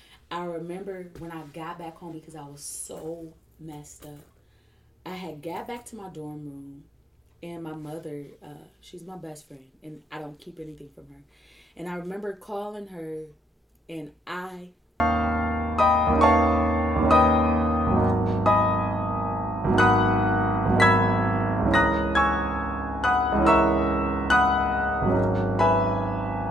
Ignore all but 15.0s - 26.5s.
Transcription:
15.00 16.05 D#2 soft
15.00 16.09 D#3 soft
15.00 16.11 C#4 soft
15.00 16.15 D#4 soft
15.00 16.17 B4 soft
15.00 15.75 F5 medium
15.00 15.80 G5 medium
15.00 15.75 A5 medium
15.00 15.79 B5 medium
15.00 15.75 C#6 medium
15.00 15.79 D#6 medium
15.00 15.78 F6 medium
15.00 18.06 G6 medium
15.79 16.20 D#5 medium
15.79 16.20 G5 medium
15.79 16.20 B5 medium
15.79 16.23 D#6 medium
16.07 16.95 D#2 medium
16.07 16.98 D#3 soft
16.13 17.01 C#4 soft
16.17 17.05 D#4 soft
16.17 17.08 B4 soft
16.17 17.11 C#6 medium
16.23 17.08 C#5 medium
16.23 17.08 F5 medium
16.23 17.08 A5 medium
16.96 17.93 D#2 medium
16.96 17.95 D#3 soft
17.02 17.96 C#4 soft
17.02 17.95 D#4 soft
17.09 18.00 B4 soft
17.09 18.00 D#5 medium
17.09 18.00 G5 medium
17.09 18.00 B5 medium
17.09 18.04 D#6 medium
17.86 19.63 G#1 soft
17.91 19.65 F#3 soft
17.91 19.69 B3 soft
17.96 19.72 D#4 soft
17.96 19.74 A#4 soft
18.46 19.76 D#5 medium
18.46 19.76 G#5 medium
18.46 19.76 B5 medium
18.46 19.78 D#6 medium
19.64 20.64 G#1 medium
19.64 20.68 F#3 soft
19.71 20.70 B3 soft
19.71 20.75 D#4 soft
19.77 20.77 A#4 soft
19.77 20.78 F#5 medium
19.77 20.78 B5 medium
19.77 20.78 D#6 medium
19.77 20.81 F#6 medium
20.65 21.63 G#1 medium
20.65 21.65 F#3 soft
20.72 21.66 B3 soft
20.76 21.69 D#4 soft
20.76 21.70 A#4 soft
20.76 21.73 B6 loud
20.82 21.70 B5 medium
20.82 21.70 E6 medium
20.82 21.70 G#6 medium
21.59 23.31 C#2 soft
21.59 23.33 E3 soft
21.66 23.37 C#4 soft
21.66 23.40 E4 soft
21.72 23.43 A#4 soft
21.72 22.16 A#5 medium
21.72 22.16 D#6 medium
21.72 22.16 F#6 medium
21.72 22.18 A#6 medium
22.15 23.01 G#5 medium
22.15 23.01 C#6 medium
22.15 23.00 E6 medium
22.15 23.04 G#6 medium
23.04 23.45 F#5 medium
23.04 23.44 B5 medium
23.04 23.45 D#6 medium
23.04 23.47 F#6 medium
23.32 25.06 C#2 medium
23.32 25.08 E3 soft
23.39 25.07 C#4 soft
23.39 25.11 E4 soft
23.45 25.12 A#4 soft
23.45 24.29 E5 medium
23.45 24.28 A#5 medium
23.45 24.29 C#6 medium
23.45 24.32 E6 loud
24.30 25.14 F#5 medium
24.30 25.13 B5 medium
24.30 25.14 D#6 medium
24.30 25.17 F#6 loud
25.01 26.50 G#1 soft
25.01 26.50 F#3 soft
25.09 26.50 C#4 soft
25.09 26.50 D#4 soft
25.14 26.50 A#4 soft
25.59 26.50 B4 medium
25.59 26.50 E5 medium
25.59 26.50 G#5 medium
25.59 26.50 B5 medium

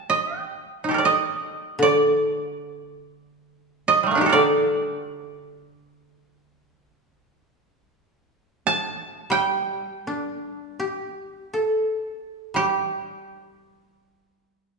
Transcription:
0.00 0.40 G5 medium
0.10 0.40 D#5 medium
0.40 1.44 G5 medium
0.84 1.04 D#4 soft
0.89 2.93 G4 soft
0.89 2.81 A4 soft
0.94 2.78 A#4 soft
0.98 1.82 D5 soft
1.05 1.89 D#5 medium
1.79 4.32 D3 medium
1.79 3.83 D5 medium
3.88 4.38 D#5 medium
4.03 4.32 G3 soft
4.03 4.35 A3 soft
4.11 4.32 A#3 soft
4.15 6.58 D4 soft
4.15 4.38 D#4 soft
4.21 6.25 G4 soft
4.26 6.16 A4 soft
4.26 6.13 A#4 soft
4.32 7.71 D3 medium
4.32 7.31 D5 medium
8.67 9.92 A5 medium
9.30 12.53 G3 medium
9.30 12.51 G5 medium
10.07 13.07 D4 soft
10.80 13.83 G4 soft
11.54 14.59 A4 soft
12.54 14.79 G3 soft
12.54 14.79 G4 medium

